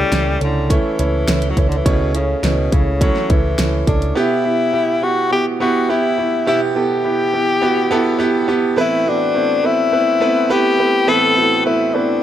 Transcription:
Already playing: C#3 G3 A3 C#4 E4 C#5
0.11 C#2 A3 C#4 E4 C#5, snare, closed hi-hat
0.41 C#2 D3 A3 C#4 E4 C#5, closed hi-hat
0.70 E3 A3 C#4 E4 C#5, kick, closed hi-hat
0.99 C#2 A3 C#4 E4 C#5, closed hi-hat
1.28 C#2 A3 C#4 E4 C#5, snare, closed hi-hat
1.42 closed hi-hat
1.50 F#3
1.57 C#2 E3 A3 C#4 E4 C#5, kick, closed hi-hat
1.68 D3, closed hi-hat
1.77 E3
1.85 C#2 B2 C#3 A3 C#4 E4 C#5, kick, closed hi-hat
2.14 C#3 A3 C#4 E4 C#5, closed hi-hat
2.42 C#2 B2 A3 C#4 E4 C#5, snare, closed hi-hat
2.72 C#2 C#3 A3 C#4 E4 C#5, kick, closed hi-hat
3.01 F#3 A3 C#4 E4 C#5, kick, closed hi-hat
3.16 snare
3.30 C#2 E3 A3 C#4 E4 C#5, kick, closed hi-hat
3.58 C#2 A3 C#4 E4 C#5, snare, closed hi-hat
3.87 C#2 A3 C#4 D4 E4 A4, kick, closed hi-hat
4.02 closed hi-hat
4.15 B2 B3 E4 G4
4.44 B3 E4 G4
4.73 B3 E4 G4
5.02 B3 E4 F#4 G4
5.31 B3 E4 F#4 G4
5.60 B3 E4 F#4 G4
5.89 B3 E4 G4
6.18 B3 E4 G4
6.47 B2 B3 E4 G4
6.75 B3 E4 G4 A4
7.04 B3 E4 G4
7.33 B3 E4 G4
7.62 B3 E4 F#4
7.91 B3 E4 A4
8.19 B3 E4 G4
8.48 B3 E4 G4
8.76 A2 E3 A3 B3 C4 E4 B4
8.81 E4
9.06 A3 B3 C4 D4 E4 F#4
9.34 A3 B3 C4 E4 C5
9.63 A3 B3 C4 E4 B4
9.92 A3 B3 C4 E4 B4
10.20 A3 B3 C4 E4 B4
10.50 A3 B3 C4 E4 G4 B4
10.79 A3 B3 C4 E4 B4
11.07 A2 E3 A3 B3 C4 E4 A4 B4
11.36 A3 B3 C4 E4 F#4
11.65 A3 B3 C4 E4 B4
11.94 A3 B3 C4 D4 E4 B4

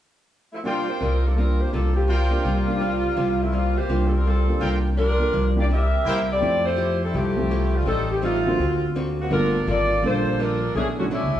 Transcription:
0.53 F3 A3 C4 E4
0.64 C3 G3 A#3 C4 D4 F4 G4 A#4 C5 G5
0.89 A#3 F4 G4 C5
1.01 C2 C3 G3 A#3 C4 F4 A#4
1.25 F3 A#3 D4 A4
1.36 C3 G3 A#3 C4 D4 F4 G4 A#4
1.60 A#3 F4 G4 C5
1.72 C2 C3 F3 G3 A#3 D4 F4 A4
1.95 F3 A#3 C4 G4
2.08 C3 G3 A#3 C4 F4 A#4 C5 G5
2.30 A#3 D4 F4 G4
2.45 C2 C3 G3 A#3 F4
2.67 A#3 D4 F4 G4
2.80 C3 G3 A#3 F4
3.16 C2 C3 G3 A#3 F4
3.41 F3 A3 C4 E4
3.52 C3 G3 A#3 C4 F4
3.78 A#3 F4 G4 C5
3.89 C2 C3 G3 A#3 D4 F4 G4
4.07 A4
4.13 G3 C4 F4 A#4
4.26 C3 G3 A#3 C4 F4 A4
4.47 A#3 D4 F4 G4
4.60 C2 C3 G3 A#3 F4 A#4 C5 G5
4.97 G2 F3 G3 A#3 D4 F4 A#4
5.19 A#3 D4 F4 A4
5.32 C2 G2 F3 A#3 D4
5.56 A#3 D4 E4 G4
5.60 A#3 F4 D5
5.69 C3 G3 A#3 C4 E4 A#4 E5
5.73 G4
6.05 C2 C3 G3 A#3 E4 G4 A#4 C5 G5
6.09 A#3 E4
6.32 C4 G4 A4 D5
6.40 F2 F3 A3 C4 E4 G4
6.66 A3 E4 G4 C5
6.77 F3 A3 E4 G4
7.03 G3 C4 E4 A4
7.13 C2 E3 F3 A3 C4 E4 G4
7.36 F3 A3 C4 E4 A4
7.51 F3 A3 E4 G4
7.75 G3 A3 C4 F4
7.86 A1 A2 G3 C4 D#4 A4
8.11 D#3 A3 C4 G4
8.22 A2 G3 A3 C4 D#4 F4
8.46 D3 F#3 A#3 C4 F4
8.59 D2 D3 A#3 C4 F#4
8.96 D3 A#3 C4 F#4
9.20 C3 F3 A#3 F#4
9.30 G1 D3 F3 G3 A3 A#3 D4 F4 A4 A#4
9.67 G#1 G3 A#3 F4 A4 D5
10.02 A#1 D3 G3 A#3 D4 F4 A4 C5
10.39 F3 G3 A#3 D4 F4 A4 A#4
10.75 B1 B2 E3 A3 C#4 D4 E4 G#4
10.98 D3 F#3 A3 C#4 E4 F#4
11.11 B2 A3 C#4 D4 E4
11.23 C#2
11.35 B1

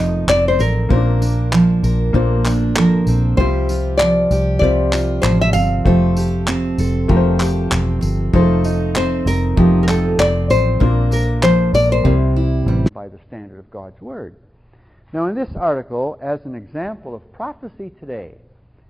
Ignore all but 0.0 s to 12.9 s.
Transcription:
Already playing: F1 F3 A3 C4 D#4 F4 C5 D#5
0.27 F1 C4 D5, clap
0.48 C5
0.59 A1 C4 A#4, tambourine
0.89 A#1 A#2 A#3 C#4 F4 A#4 C5, kick
0.96 D4
1.22 D4, tambourine
1.53 F3, clap
1.83 A#1 A#4, tambourine
2.13 A#1 A#2 A#3 D4 F4 C5, kick
2.45 D4, clap, tambourine
2.76 G1 F3 A#4, clap
3.07 A#1 C4, tambourine
3.37 C2 C3 G3 C4 F4 G4 C5, kick
3.69 F4, tambourine
3.98 F3 D5, clap
4.31 C2 G4, tambourine
4.59 C2 G3 C4 F4 C5 D5, kick
4.64 C3
4.93 F4, clap, tambourine
5.22 A1 F3 C5, clap
5.41 E5
5.53 G1 C4 F5, tambourine
5.85 F1 F3 A3 F4 G4 A4 C5, kick
6.17 G4, tambourine
6.47 C4, clap
6.78 F1 A4, tambourine
7.08 F1 F3 A3 F4 G4 A#4, kick
7.17 C5
7.40 G4, clap, tambourine
7.71 E1 C4, clap
8.01 G1 C4, tambourine
8.33 F1 F3 G#3 D#4 F4 A4 C5, kick
8.40 A3
8.64 D#4, tambourine
8.96 C4 C5, clap
9.26 F1 A#4, tambourine
9.56 F1 F3 A3 D#4 F4 G4, kick
9.83 A#4
9.88 D#4 A4, clap, tambourine
10.18 F1 C4 D5, clap
10.50 A1 C4 C5, tambourine
10.80 A#1 A#2 A#3 D4 F4 A#4 C5, kick
11.11 D4 A#4, tambourine
11.43 F3 C5, clap
11.73 A#1 A#4 D5, tambourine
11.92 C5
12.04 C2 C3 G3 C4 E4 C5, kick
12.36 E4
12.66 A1 G3
12.86 snare

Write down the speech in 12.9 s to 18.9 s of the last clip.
by the standard of God's Word. Now, in this article, as an example of prophecy today,